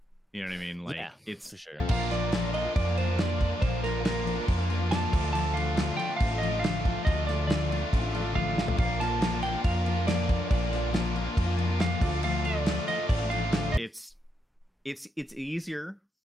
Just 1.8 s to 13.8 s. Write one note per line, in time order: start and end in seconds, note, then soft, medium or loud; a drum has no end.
1.80 1.89 F3 soft
1.80 1.90 C4 soft
1.89 2.66 A#1 loud
1.89 2.11 A#2 medium
1.89 2.30 D3 medium
1.89 2.09 F3 medium
1.89 2.10 A#3 medium
1.89 2.11 D4 medium
1.89 4.87 F4 medium
1.89 2.12 F4 medium
1.89 4.88 A#4 medium
1.89 5.10 A#4 medium
1.89 4.88 D5 medium
1.89 5.10 F5 medium
1.89 2.13 F5 medium
1.89 13.77 D6 medium
1.89 kick loud
1.89 crash loud
1.89 crash medium
2.10 2.30 F3 medium
2.10 2.31 A#3 medium
2.10 2.32 D4 medium
2.10 2.32 F4 medium
2.10 2.54 D5 loud
2.10 snare soft
2.10 crash medium
2.32 2.54 A#2 medium
2.32 2.75 D3 medium
2.32 2.51 F3 medium
2.32 2.53 A#3 medium
2.32 2.54 D4 medium
2.32 2.55 F4 medium
2.32 snare loud
2.32 crash medium
2.53 2.64 F3 medium
2.53 2.65 A#3 medium
2.53 2.65 D4 medium
2.53 2.63 F4 medium
2.53 2.75 D#5 medium
2.53 crash medium
2.65 2.88 A#3 soft
2.65 2.86 D4 soft
2.65 2.84 F4 soft
2.76 3.52 F2 medium
2.76 2.96 D5 loud
2.76 kick medium
2.76 crash medium
2.85 2.97 A#3 soft
2.85 2.98 D4 medium
2.85 2.97 F4 medium
2.97 3.08 F3 medium
2.97 3.09 A#3 medium
2.97 3.08 D4 medium
2.97 3.07 F4 medium
2.97 3.20 C5 medium
2.97 crash medium
3.08 3.19 A#3 soft
3.08 3.19 D4 soft
3.08 3.19 F4 medium
3.18 3.40 A#2 medium
3.18 3.61 D3 loud
3.18 3.38 F3 medium
3.18 3.39 A#3 medium
3.18 3.41 D4 medium
3.18 3.41 F4 medium
3.18 3.64 D5 medium
3.18 snare loud
3.18 crash medium
3.40 3.60 F3 medium
3.40 3.60 A#3 medium
3.40 3.61 D4 medium
3.40 3.61 F4 medium
3.40 kick medium
3.40 crash medium
3.60 4.38 A#1 loud
3.60 3.83 A#2 medium
3.60 4.04 D3 loud
3.60 3.80 F3 medium
3.60 3.81 A#3 medium
3.60 3.82 D4 medium
3.60 3.83 F4 medium
3.60 3.82 C5 medium
3.60 kick loud
3.60 crash medium
3.81 4.02 F3 medium
3.81 4.03 A#3 medium
3.81 4.04 D4 medium
3.81 4.04 F4 medium
3.81 4.04 A#4 medium
3.81 snare soft
3.81 crash medium
4.03 4.26 A#2 medium
4.03 4.48 D3 medium
4.03 4.24 F3 medium
4.03 4.24 A#3 medium
4.03 4.26 D4 medium
4.03 4.26 F4 medium
4.03 4.45 A#4 medium
4.03 snare loud
4.03 crash medium
4.25 4.37 F3 medium
4.25 4.37 A#3 medium
4.25 4.36 D4 medium
4.25 4.34 F4 medium
4.25 crash medium
4.35 4.60 A#3 soft
4.35 4.59 D4 medium
4.35 4.57 F4 medium
4.48 5.05 F2 medium
4.48 kick medium
4.48 crash medium
4.58 4.69 A#3 soft
4.58 4.70 D4 medium
4.58 4.69 F4 medium
4.69 4.80 F3 medium
4.69 4.81 A#3 medium
4.69 4.80 D4 medium
4.69 4.78 F4 medium
4.69 crash medium
4.79 4.90 A#3 soft
4.79 4.91 D4 soft
4.79 4.91 F4 medium
4.90 5.12 A#2 medium
4.90 5.12 D3 loud
4.90 5.11 F3 medium
4.90 5.13 A#3 medium
4.90 5.13 D4 loud
4.90 5.13 F4 loud
4.90 5.11 F4 medium
4.90 5.13 A#4 soft
4.90 5.12 D5 medium
4.90 5.32 A5 loud
4.90 snare loud
4.90 crash medium
5.12 5.89 D2 medium
5.12 5.33 D3 medium
5.12 5.33 F3 medium
5.12 5.34 A3 medium
5.12 5.35 D4 medium
5.12 8.10 F4 medium
5.12 5.35 F4 medium
5.12 8.75 A4 medium
5.12 8.10 A4 medium
5.12 8.10 D5 medium
5.12 13.77 F5 medium
5.12 kick loud
5.12 crash loud
5.33 5.56 D3 medium
5.33 5.54 F3 medium
5.33 5.55 A3 medium
5.33 5.56 D4 medium
5.33 5.57 F4 medium
5.33 5.56 A5 loud
5.33 crash medium
5.54 5.76 F3 medium
5.54 5.76 A3 medium
5.54 5.77 D4 medium
5.54 5.95 F5 loud
5.54 crash medium
5.58 5.78 F4 medium
5.77 5.99 D3 medium
5.77 5.97 F3 medium
5.77 5.98 A3 medium
5.77 5.99 D4 medium
5.77 6.00 F4 medium
5.77 snare loud
5.77 crash medium
5.97 6.09 F3 medium
5.97 6.10 A3 medium
5.97 6.10 D4 medium
5.97 6.16 G5 medium
5.97 crash medium
6.01 6.08 F4 medium
6.09 6.32 A3 soft
6.09 6.31 D4 medium
6.09 6.29 F4 medium
6.16 6.41 F5 medium
6.16 crash medium
6.21 6.96 A1 medium
6.21 kick medium
6.30 6.42 A3 soft
6.30 6.42 D4 medium
6.30 6.42 F4 medium
6.38 6.53 F3 medium
6.38 6.62 D#5 medium
6.43 6.53 A3 medium
6.43 6.52 D4 medium
6.43 6.50 F4 medium
6.43 crash medium
6.51 6.62 A3 soft
6.51 6.63 D4 soft
6.51 6.63 F4 medium
6.59 6.84 D3 medium
6.59 6.83 F3 medium
6.59 6.84 A3 medium
6.59 7.01 F5 medium
6.64 6.85 D4 loud
6.64 6.86 F4 medium
6.64 snare loud
6.64 crash medium
6.85 7.05 F3 medium
6.85 7.05 A3 medium
6.85 7.06 D4 medium
6.85 7.06 F4 medium
6.85 kick medium
6.85 crash medium
7.05 7.82 D2 loud
7.05 7.27 D3 medium
7.05 7.25 F3 medium
7.05 7.26 A3 medium
7.05 7.27 D4 medium
7.05 7.27 F4 medium
7.05 7.26 D#5 medium
7.05 kick loud
7.05 crash medium
7.26 7.46 F3 medium
7.26 7.47 A3 medium
7.26 7.48 D4 medium
7.26 7.47 F4 medium
7.26 7.46 D5 medium
7.26 snare soft
7.26 crash medium
7.46 7.69 D3 medium
7.46 7.68 F3 medium
7.46 7.69 A3 medium
7.46 7.70 D4 medium
7.46 7.71 F4 medium
7.46 7.88 D5 medium
7.46 crash medium
7.51 snare loud
7.69 7.81 F3 medium
7.69 7.81 A3 medium
7.69 7.82 D4 medium
7.69 7.80 F4 medium
7.69 crash medium
7.81 8.03 A3 soft
7.81 8.01 D4 soft
7.81 7.99 F4 medium
7.93 8.68 A1 medium
7.93 kick medium
7.93 crash medium
8.01 8.11 A3 soft
8.01 8.12 D4 medium
8.01 8.13 F4 medium
8.11 8.23 F3 medium
8.11 8.24 A3 medium
8.11 8.23 D4 medium
8.11 8.20 F4 medium
8.11 8.78 F4 medium
8.11 8.79 A4 medium
8.11 crash medium
8.16 8.78 D5 medium
8.22 8.33 A3 soft
8.22 8.33 D4 soft
8.22 8.33 F4 medium
8.32 8.55 D3 medium
8.32 8.53 F3 medium
8.32 8.54 A3 medium
8.32 8.55 D4 medium
8.32 8.56 F4 medium
8.32 8.76 F5 loud
8.32 kick medium
8.54 8.76 F3 medium
8.54 8.77 A3 medium
8.54 8.77 D4 medium
8.54 8.77 F4 medium
8.54 snare medium
8.68 floor tom medium
8.76 9.54 A#1 loud
8.76 8.99 A#2 medium
8.76 9.19 D3 medium
8.76 8.98 F3 medium
8.76 8.99 A#3 medium
8.76 9.00 D4 medium
8.76 9.00 F4 medium
8.76 11.98 F4 medium
8.76 11.98 A#4 medium
8.76 11.98 D5 medium
8.76 9.01 F5 medium
8.76 kick loud
8.76 crash medium
8.99 9.19 F3 medium
8.99 9.19 A#3 medium
8.99 9.20 D4 medium
8.99 9.21 F4 medium
8.99 9.40 A5 loud
8.99 snare soft
8.99 crash medium
9.19 9.42 A#2 medium
9.19 9.64 D3 medium
9.19 9.41 F3 medium
9.19 9.42 A#3 medium
9.19 9.42 D4 medium
9.19 9.43 F4 medium
9.19 snare loud
9.19 crash medium
9.42 9.53 F3 medium
9.42 9.54 A#3 medium
9.42 9.53 D4 medium
9.42 9.51 F4 medium
9.42 9.64 G5 medium
9.42 crash medium
9.52 9.76 A#3 soft
9.52 9.75 D4 soft
9.52 9.73 F4 medium
9.64 10.40 F2 medium
9.64 10.05 F5 medium
9.64 kick medium
9.64 crash medium
9.74 9.85 A#3 soft
9.74 9.86 D4 soft
9.74 9.86 F4 medium
9.85 9.97 F3 medium
9.85 9.97 A#3 medium
9.85 9.96 D4 medium
9.85 9.94 F4 medium
9.85 crash medium
9.95 10.06 A#3 soft
9.95 10.06 D4 medium
9.95 10.06 F4 medium
10.05 10.28 A#2 medium
10.05 10.50 D3 loud
10.05 10.26 F3 medium
10.05 10.27 A#3 medium
10.05 10.28 D4 medium
10.05 10.29 F4 medium
10.05 10.49 D5 medium
10.05 snare loud
10.05 crash medium
10.28 10.49 F3 medium
10.28 10.49 A#3 medium
10.28 10.49 D4 medium
10.28 10.50 F4 medium
10.28 kick medium
10.28 crash medium
10.49 11.26 A#1 loud
10.49 10.72 A#2 medium
10.49 10.91 D3 medium
10.49 10.68 F3 medium
10.49 10.69 A#3 medium
10.49 10.70 D4 medium
10.49 10.71 F4 medium
10.49 10.91 D5 medium
10.49 kick loud
10.49 crash medium
10.69 10.91 F3 medium
10.69 10.91 A#3 medium
10.69 10.91 D4 medium
10.69 10.93 F4 medium
10.69 snare soft
10.69 crash medium
10.91 11.14 A#2 medium
10.91 11.36 D3 medium
10.91 11.13 F3 medium
10.91 11.14 A#3 medium
10.91 11.15 D4 medium
10.91 11.15 F4 medium
10.91 snare loud
10.91 crash medium
11.14 11.25 F3 medium
11.14 11.26 A#3 medium
11.14 11.26 D4 medium
11.14 11.24 F4 medium
11.14 crash medium
11.25 11.48 A#3 soft
11.25 11.47 D4 medium
11.25 11.45 F4 medium
11.37 11.94 F2 medium
11.37 kick medium
11.37 crash medium
11.46 11.56 A#3 soft
11.46 11.57 D4 medium
11.46 11.58 F4 medium
11.57 11.68 F3 medium
11.57 11.69 A#3 medium
11.57 11.68 D4 medium
11.57 11.66 F4 medium
11.57 crash medium
11.67 11.79 A#3 soft
11.67 11.80 D4 soft
11.67 11.79 F4 medium
11.79 12.01 A#2 medium
11.79 12.00 D3 medium
11.79 11.99 F3 medium
11.79 12.01 A#3 medium
11.79 12.01 D4 medium
11.79 12.02 F4 loud
11.79 12.23 F5 medium
11.79 snare loud
11.79 crash medium
12.00 12.77 D2 loud
12.00 12.22 D3 medium
12.00 12.22 F3 medium
12.00 12.23 A3 medium
12.00 12.23 D4 medium
12.00 13.77 F4 medium
12.00 12.24 F4 medium
12.00 13.77 A4 medium
12.00 13.77 D5 medium
12.00 kick loud
12.00 crash loud
12.23 12.44 D3 medium
12.23 12.44 F3 medium
12.23 12.45 A3 medium
12.23 12.45 D4 medium
12.23 12.45 F4 medium
12.23 12.46 F5 loud
12.23 crash medium
12.44 12.66 F3 medium
12.44 12.66 A3 medium
12.44 12.67 F4 medium
12.44 12.85 D5 loud
12.44 crash medium
12.48 12.66 D4 medium
12.48 12.67 F4 medium
12.66 12.88 D3 medium
12.66 12.85 F3 medium
12.66 12.86 A3 medium
12.66 12.87 D4 medium
12.66 12.88 F4 medium
12.66 snare loud
12.66 crash medium
12.86 12.98 F3 medium
12.86 12.98 A3 medium
12.86 12.98 D4 medium
12.86 12.96 F4 medium
12.86 13.09 D#5 loud
12.86 crash medium
12.98 13.21 A3 soft
12.98 13.20 D4 soft
12.98 13.19 F4 medium
13.09 13.77 A1 medium
13.09 13.31 D5 medium
13.09 kick loud
13.09 crash loud
13.20 13.31 A3 medium
13.20 13.31 D4 soft
13.20 13.31 F4 medium
13.29 13.41 F3 medium
13.29 13.42 A3 medium
13.29 13.41 D4 medium
13.29 13.52 F4 medium
13.29 13.75 F5 loud
13.29 crash medium
13.33 13.39 F4 medium
13.40 13.51 A3 soft
13.40 13.51 D4 soft
13.40 13.51 F4 medium
13.51 13.73 D3 medium
13.51 13.71 F3 medium
13.51 13.73 A3 medium
13.51 13.73 D4 medium
13.51 13.74 F4 medium
13.51 snare loud
13.51 crash medium
13.72 13.77 F3 medium
13.72 13.77 A3 medium
13.72 13.77 D#5 medium
13.72 kick medium
13.72 crash medium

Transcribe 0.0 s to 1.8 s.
You know what I mean? Like Yeah, it's for sure.